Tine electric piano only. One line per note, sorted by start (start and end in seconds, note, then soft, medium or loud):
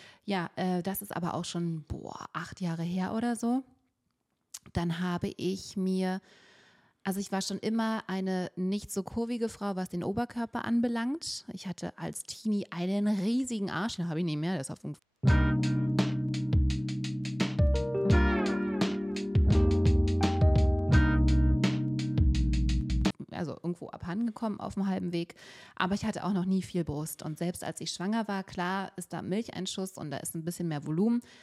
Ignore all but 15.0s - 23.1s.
15.24 18.04 C3 medium
15.24 18.04 G3 medium
15.28 18.06 A#3 medium
15.28 18.07 D4 medium
15.32 18.08 D#4 medium
17.59 17.74 D5 medium
17.74 17.93 A#4 medium
17.95 18.28 G4 medium
18.05 19.46 G3 medium
18.05 19.47 A#3 medium
18.11 19.49 D4 medium
18.11 19.50 F4 medium
19.46 20.87 F2 medium
19.46 20.88 G#3 medium
19.51 20.89 A#3 medium
19.51 20.90 D#4 medium
19.55 20.92 G4 medium
20.21 20.40 G5 medium
20.41 20.89 D#5 medium
20.88 23.11 C3 medium
20.88 23.11 G3 medium
20.93 23.11 A#3 medium
20.93 23.11 D4 medium
20.97 23.11 D#4 medium